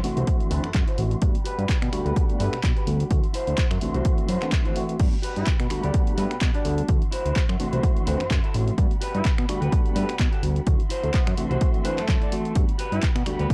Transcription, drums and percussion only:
0.04 open hi-hat medium
0.17 closed hi-hat soft
0.27 kick loud
0.27 closed hi-hat medium
0.40 closed hi-hat soft
0.51 open hi-hat medium
0.64 finger snap medium
0.64 closed hi-hat soft
0.74 kick loud
0.74 clap loud
0.74 closed hi-hat medium
0.88 closed hi-hat soft
0.98 open hi-hat medium
1.11 closed hi-hat soft
1.22 kick loud
1.22 closed hi-hat medium
1.35 closed hi-hat soft
1.45 open hi-hat loud
1.59 closed hi-hat soft
1.69 kick loud
1.69 clap loud
1.69 closed hi-hat medium
1.82 finger snap medium
1.82 closed hi-hat soft
1.93 finger snap medium
1.93 open hi-hat medium
2.06 closed hi-hat soft
2.16 kick loud
2.16 closed hi-hat medium
2.29 closed hi-hat soft
2.40 open hi-hat loud
2.53 finger snap medium
2.53 closed hi-hat soft
2.63 kick loud
2.63 clap loud
2.63 closed hi-hat medium
2.77 closed hi-hat soft
2.87 open hi-hat medium
3.00 closed hi-hat soft
3.11 kick loud
3.11 closed hi-hat medium
3.24 closed hi-hat soft
3.34 open hi-hat loud
3.47 closed hi-hat soft
3.58 kick loud
3.58 clap loud
3.58 closed hi-hat medium
3.71 finger snap medium
3.71 closed hi-hat soft
3.81 open hi-hat medium
3.94 closed hi-hat soft
4.05 kick loud
4.05 closed hi-hat loud
4.18 closed hi-hat soft
4.29 open hi-hat loud
4.42 finger snap medium
4.42 clap soft
4.42 closed hi-hat soft
4.52 kick loud
4.52 clap loud
4.52 closed hi-hat loud
4.65 closed hi-hat soft
4.76 open hi-hat medium
4.89 closed hi-hat soft
4.99 kick loud
4.99 closed hi-hat medium
4.99 crash medium
5.13 closed hi-hat soft
5.23 open hi-hat loud
5.36 closed hi-hat soft
5.47 kick loud
5.47 clap loud
5.47 closed hi-hat medium
5.60 finger snap medium
5.60 closed hi-hat soft
5.70 finger snap medium
5.70 open hi-hat medium
5.84 closed hi-hat soft
5.94 kick loud
5.94 closed hi-hat medium
6.07 closed hi-hat soft
6.18 open hi-hat loud
6.31 finger snap medium
6.31 closed hi-hat soft
6.41 kick loud
6.41 clap loud
6.41 closed hi-hat medium
6.54 closed hi-hat soft
6.65 open hi-hat medium
6.78 closed hi-hat soft
6.89 kick loud
6.89 closed hi-hat medium
7.02 closed hi-hat soft
7.12 open hi-hat loud
7.26 closed hi-hat soft
7.36 kick loud
7.36 clap loud
7.36 closed hi-hat medium
7.49 finger snap medium
7.49 closed hi-hat soft
7.60 open hi-hat medium
7.73 closed hi-hat soft
7.83 kick loud
7.83 closed hi-hat medium
7.97 closed hi-hat soft
8.07 open hi-hat loud
8.20 finger snap medium
8.20 closed hi-hat soft
8.31 kick loud
8.31 clap loud
8.31 closed hi-hat loud
8.44 closed hi-hat soft
8.54 open hi-hat medium
8.67 closed hi-hat soft
8.78 kick loud
8.78 closed hi-hat medium
8.91 closed hi-hat soft
9.01 open hi-hat loud
9.15 closed hi-hat soft
9.25 kick loud
9.25 clap loud
9.25 closed hi-hat medium
9.38 finger snap medium
9.38 closed hi-hat soft
9.49 finger snap medium
9.49 open hi-hat medium
9.62 closed hi-hat soft
9.72 kick loud
9.72 closed hi-hat medium
9.86 closed hi-hat soft
9.96 open hi-hat loud
10.09 finger snap medium
10.09 closed hi-hat soft
10.19 kick loud
10.19 clap loud
10.19 closed hi-hat medium
10.33 closed hi-hat soft
10.43 open hi-hat loud
10.56 closed hi-hat soft
10.67 kick loud
10.67 closed hi-hat medium
10.80 closed hi-hat soft
10.90 open hi-hat loud
11.04 closed hi-hat soft
11.14 kick loud
11.14 clap loud
11.14 closed hi-hat medium
11.27 finger snap medium
11.27 closed hi-hat soft
11.37 open hi-hat medium
11.51 closed hi-hat soft
11.61 kick loud
11.61 closed hi-hat medium
11.74 closed hi-hat soft
11.85 open hi-hat loud
11.98 finger snap medium
11.98 clap soft
11.98 closed hi-hat soft
12.09 kick loud
12.09 clap loud
12.09 closed hi-hat medium
12.22 closed hi-hat soft
12.32 open hi-hat loud
12.45 closed hi-hat soft
12.55 kick loud
12.55 closed hi-hat medium
12.69 closed hi-hat soft
12.79 open hi-hat loud
12.92 closed hi-hat soft
13.03 kick loud
13.03 clap loud
13.03 closed hi-hat medium
13.16 finger snap medium
13.16 closed hi-hat soft
13.26 finger snap medium
13.26 open hi-hat medium
13.39 closed hi-hat soft
13.50 kick loud
13.50 closed hi-hat medium

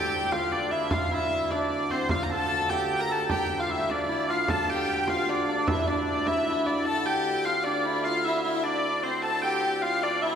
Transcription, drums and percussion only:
0.12 frame drum soft
0.32 frame drum medium
0.51 frame drum soft
0.91 frame drum medium
1.50 frame drum medium
1.90 frame drum soft
2.09 frame drum medium
2.29 frame drum soft
2.50 frame drum soft
2.70 frame drum medium
2.90 frame drum soft
3.30 frame drum medium
3.50 frame drum soft
3.69 frame drum soft
3.90 frame drum medium
4.09 frame drum soft
4.48 frame drum medium
4.69 frame drum soft
4.88 frame drum soft
5.08 frame drum medium
5.28 frame drum soft
5.68 frame drum loud
6.27 frame drum medium
6.66 frame drum soft

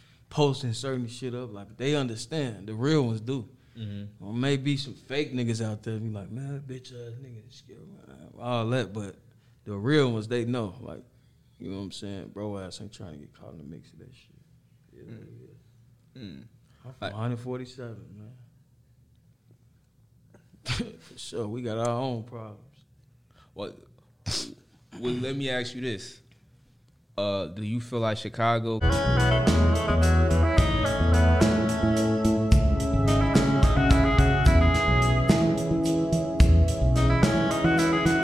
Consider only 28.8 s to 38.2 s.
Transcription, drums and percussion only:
28.92 snare soft
28.92 closed hi-hat medium
29.20 closed hi-hat medium
29.47 snare loud
29.47 closed hi-hat medium
29.47 shaker soft
29.75 closed hi-hat medium
29.75 shaker soft
30.03 closed hi-hat medium
30.03 shaker soft
30.31 closed hi-hat soft
30.58 kick medium
30.58 closed hi-hat medium
30.58 shaker soft
30.86 closed hi-hat medium
31.14 closed hi-hat medium
31.41 snare loud
31.41 closed hi-hat medium
31.41 shaker soft
31.69 closed hi-hat medium
31.69 shaker soft
31.97 closed hi-hat medium
31.97 shaker soft
32.25 closed hi-hat medium
32.52 kick loud
32.52 closed hi-hat medium
32.52 shaker soft
32.80 closed hi-hat medium
33.08 snare soft
33.08 closed hi-hat medium
33.35 snare loud
33.35 closed hi-hat medium
33.35 shaker soft
33.62 kick medium
33.62 snare soft
33.62 closed hi-hat medium
33.62 shaker soft
33.90 kick loud
33.90 closed hi-hat medium
33.90 shaker soft
34.18 kick medium
34.18 closed hi-hat medium
34.45 kick loud
34.45 closed hi-hat medium
34.45 shaker medium
34.74 snare soft
34.74 closed hi-hat medium
35.02 closed hi-hat medium
35.29 snare loud
35.29 closed hi-hat medium
35.29 shaker soft
35.58 closed hi-hat medium
35.84 closed hi-hat medium
35.84 shaker soft
36.13 closed hi-hat medium
36.40 kick loud
36.40 closed hi-hat medium
36.40 shaker soft
36.68 closed hi-hat medium
36.96 snare soft
36.96 closed hi-hat medium
37.23 snare loud
37.23 closed hi-hat medium
37.23 shaker soft
37.51 closed hi-hat medium
37.78 snare soft
37.78 closed hi-hat medium
37.78 shaker soft
38.06 snare soft
38.06 closed hi-hat medium

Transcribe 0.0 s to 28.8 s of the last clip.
posting certain shit up. Like, they understand. The real ones do. Mm-hmm. Or maybe some fake niggas out there be like, man, bitch ass nigga, skill, all that. But the real ones, they know. Like, you know what I'm saying? Bro ass ain't trying to get caught in the mix of that shit. Yeah, it is. Mm. I'm from 147, man. For sure, we got our own problems. Well, well, let me ask you this: uh, Do you feel like Chicago?